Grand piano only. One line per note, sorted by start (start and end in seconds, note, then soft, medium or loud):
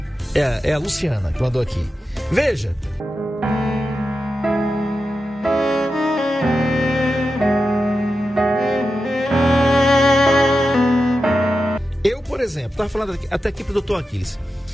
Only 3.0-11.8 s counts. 3.00 3.39 G#1 medium
3.00 3.40 G#2 medium
3.00 3.46 D#3 soft
3.00 3.17 G#3 soft
3.00 3.46 C4 soft
3.17 3.43 G#3 soft
3.42 4.40 C#2 medium
4.44 5.40 E4 medium
4.44 5.40 G#4 soft
4.44 5.40 E5 medium
5.44 6.38 E4 medium
5.44 6.39 G#4 medium
5.44 6.39 E5 medium
6.41 7.36 D#1 medium
6.41 7.37 D#2 medium
7.40 8.32 F#4 medium
7.40 8.32 G#4 medium
7.40 8.32 D#5 medium
8.36 9.26 F#4 medium
8.36 9.27 G#4 medium
8.36 9.27 D#5 medium
9.30 10.23 E1 medium
9.30 10.23 E2 medium
10.26 11.20 E4 medium
10.26 11.20 G#4 medium
10.26 11.20 C#5 medium
11.23 11.78 F#2 medium
11.23 11.78 D#4 medium
11.23 11.78 A4 soft
11.23 11.78 D#5 soft